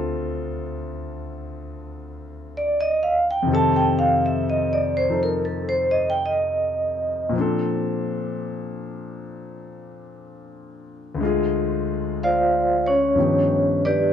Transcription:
Already playing: grand piano D2 D3 C4 F4 A4
2.57 vibraphone D5
2.81 vibraphone D#5
3.03 vibraphone F5
3.31 vibraphone G5
3.43 grand piano F2 C3
3.47 grand piano D#3 C4
3.52 grand piano G4 A4, vibraphone A5
3.76 vibraphone G5
3.99 vibraphone F5
4.26 vibraphone E5
4.50 vibraphone D#5
4.73 vibraphone D5
4.97 vibraphone C5
5.10 grand piano F3 D#4 A4
5.23 vibraphone A#4
5.45 vibraphone A4
5.69 vibraphone C5
5.91 vibraphone D#5
6.10 vibraphone G5
6.26 vibraphone D#5
7.29 grand piano A#2 F3
7.35 grand piano C4 D4
7.41 grand piano A4
11.15 grand piano D2 D3
11.21 grand piano G#3 F4
11.26 grand piano G#4
12.23 vibraphone F4 C5 D5 F5
12.87 vibraphone C#4 C#5
13.15 grand piano G2 F3 B3
13.19 grand piano D#3 G4
13.85 vibraphone D4 G4 B4 D5

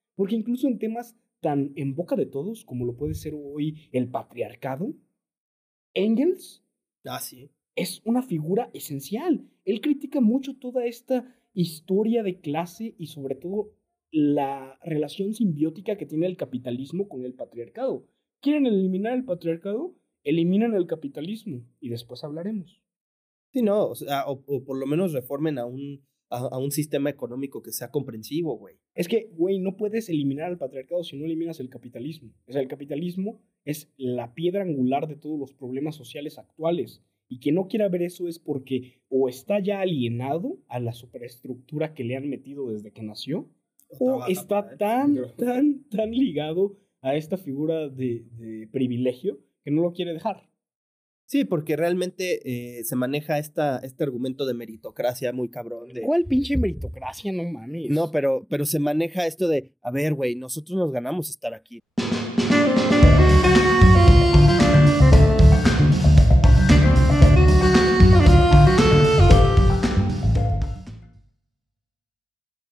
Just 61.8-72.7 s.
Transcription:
61.98 snare
62.12 snare
62.38 snare
62.50 tenor saxophone D4, snare
62.66 tenor saxophone C4
62.77 snare
62.90 tenor saxophone D4, snare
63.02 fingered electric bass D2, clean electric guitar D4 F#4 C5 E5, kick, crash, low conga
63.17 tenor saxophone F#4, muted clean electric guitar stroke, muted conga
63.29 muted clean electric guitar stroke, open hi-hat, high conga
63.43 clean electric guitar D4 F#4 C5 F#5, tenor saxophone F#4, high conga
63.55 clean electric guitar D4 F#4 C5 F#5, snare, clap, closed hi-hat
63.69 muted conga
63.81 fingered electric bass F#2, muted clean electric guitar stroke, kick, open hi-hat, high conga
63.95 tenor saxophone F4, muted clean electric guitar stroke
64.07 fingered electric bass D2, muted clean electric guitar stroke, kick, closed hi-hat, muted conga
64.21 muted clean electric guitar stroke, muted conga
64.33 fingered electric bass D3, clean electric guitar D4 F#4 C5 E5, kick, open hi-hat
64.47 clean electric guitar D4 F#4 C5 E5, tenor saxophone F4, high conga
64.59 tenor saxophone D4, muted clean electric guitar stroke, snare, clap, closed hi-hat, muted conga, high conga
64.73 fingered electric bass D3, clean electric guitar D4 F#4 C5 E5, muted conga
64.86 muted clean electric guitar stroke, open hi-hat, low conga
65.00 fingered electric bass C#2, tenor saxophone C4, muted clean electric guitar stroke
65.12 fingered electric bass D2, tenor saxophone A3, clean electric guitar D4 F#4 C5 E5, kick, closed hi-hat, low conga
65.25 muted clean electric guitar stroke
65.38 fingered electric bass D2, muted clean electric guitar stroke, kick, open hi-hat, high conga
65.52 clean electric guitar D4 F#4 C5 F#5, high conga
65.64 clean electric guitar D4 F#4 C5 F#5, muted fingered electric bass stroke, snare, clap, closed hi-hat, muted conga
65.79 fingered electric bass D3, muted conga
65.90 muted clean electric guitar stroke, open hi-hat, high conga
66.04 fingered electric bass D2, muted clean electric guitar stroke
66.17 muted clean electric guitar stroke, muted fingered electric bass stroke, kick, closed hi-hat, muted conga
66.30 fingered electric bass C2, muted clean electric guitar stroke, muted conga
66.44 clean electric guitar D4 F#4 C5 E5, kick, open hi-hat
66.57 clean electric guitar D4 F#4 C5 E5, high conga
66.69 fingered electric bass D2, tenor saxophone D4, snare, clap, closed hi-hat, muted conga, high conga
66.83 tenor saxophone C4, clean electric guitar D4 F#4 C5 E5, muted conga
66.95 fingered electric bass C2, muted clean electric guitar stroke, open hi-hat, low conga
67.10 tenor saxophone D4, muted clean electric guitar stroke
67.21 fingered electric bass D2, clean electric guitar D4 F#4 C5 E5, kick, closed hi-hat, muted conga, low conga
67.36 tenor saxophone F#4, muted clean electric guitar stroke
67.47 muted clean electric guitar stroke, open hi-hat, high conga
67.61 clean electric guitar D4 F#4 C5 F#5, tenor saxophone F#4, high conga
67.72 clean electric guitar D4 F#4 C5 F#5, snare, clap, closed hi-hat, muted conga
67.88 muted conga
67.99 fingered electric bass F#2, muted clean electric guitar stroke, kick, open hi-hat, high conga
68.13 tenor saxophone F4, muted clean electric guitar stroke
68.20 tenor saxophone D4
68.25 fingered electric bass D2, tenor saxophone F4, muted clean electric guitar stroke, kick, closed hi-hat, muted conga
68.39 muted clean electric guitar stroke, muted conga
68.51 fingered electric bass D3, clean electric guitar D4 F#4 C5 E5, kick, open hi-hat
68.65 clean electric guitar D4 F#4 C5 E5, tenor saxophone F#4, high conga
68.77 tenor saxophone A4, muted clean electric guitar stroke, snare, clap, closed hi-hat, muted conga, high conga
68.91 fingered electric bass D3, clean electric guitar D4 F#4 C5 E5, muted conga
69.03 muted clean electric guitar stroke, open hi-hat, low conga
69.18 fingered electric bass F#1, tenor saxophone F4, muted clean electric guitar stroke
69.29 fingered electric bass G1, clean electric guitar D4 A4 B4 F5, tenor saxophone G4, kick, closed hi-hat, muted conga, low conga
69.45 muted conga
69.57 fingered electric bass G1, muted clean electric guitar stroke, kick, open hi-hat, high conga
69.70 clean electric guitar D4 A4 B4 G5, high conga
69.83 clean electric guitar D4 A4 B4 G5, muted fingered electric bass stroke, snare, clap, closed hi-hat, muted conga
69.97 fingered electric bass G2
70.09 muted clean electric guitar stroke, open hi-hat, high conga, low conga
70.23 fingered electric bass A1, muted clean electric guitar stroke
70.35 clean electric guitar D4 A4 B4 F5, muted fingered electric bass stroke, kick, closed hi-hat, muted conga
70.50 fingered electric bass G1, muted clean electric guitar stroke, muted conga
70.62 clean electric guitar D4 A4 B4 F5, kick, open hi-hat
70.76 muted clean electric guitar stroke, high conga
70.87 fingered electric bass A1, muted clean electric guitar stroke, snare, clap, closed hi-hat, muted conga, high conga
71.02 clean electric guitar D4 A4 B4 F5, muted conga
71.13 fingered electric bass G1, muted clean electric guitar stroke, open hi-hat, low conga
71.28 muted clean electric guitar stroke

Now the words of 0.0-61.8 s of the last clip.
Porque incluso en temas tan en boca de todos como lo puede ser hoy el patriarcado, Engels ah, sí. es una figura esencial. Él critica mucho toda esta historia de clase y sobre todo la relación simbiótica que tiene el capitalismo con el patriarcado. ¿Quieren eliminar el patriarcado? Eliminen el capitalismo y después hablaremos. Sí, no, o, sea, o, por lo menos reformen a un, a, un sistema económico que sea comprensivo, güey. Es que, güey, no puedes eliminar al patriarcado si no eliminas el capitalismo. O sea, el capitalismo es la piedra angular de todos los problemas sociales actuales. Y quien no quiera ver eso es porque o está ya alienado a la superestructura que le han metido desde que nació, o, está tan, tan, tan ligado a esta figura de, de privilegio no lo quiere dejar. Sí, porque realmente eh, se maneja esta, este argumento de meritocracia muy cabrón. De... ¿Cuál pinche meritocracia? No mames. No, pero, pero se maneja esto de, a ver, güey, nosotros nos ganamos estar aquí.